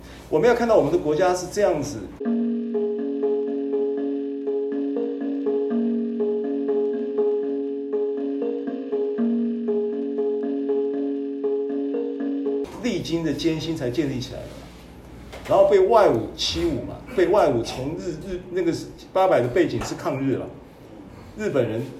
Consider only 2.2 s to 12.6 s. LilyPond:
\new Staff \with { instrumentName = "Kalimba" } { \time 7/4 \key bes \minor \tempo 4 = 121 bes4 aes'8 des'8 aes'8 des'8 aes'8 des'4 aes'8 des'8 bes'8 des'8 aes'8 | bes4 aes'8 des'8 aes'8 c'8 aes'8 des'4 aes'8 des'8 bes'8 c'8 aes'8 | bes4 aes'8 des'8 aes'8 des'8 aes'8 des'4 aes'8 des'8 bes'8 des'8 aes'8 | }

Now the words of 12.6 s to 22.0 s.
历经的艰辛才建立起来的。然后被外侮欺侮嘛，被外侮从日日那个八百的背景是抗日了，日本人，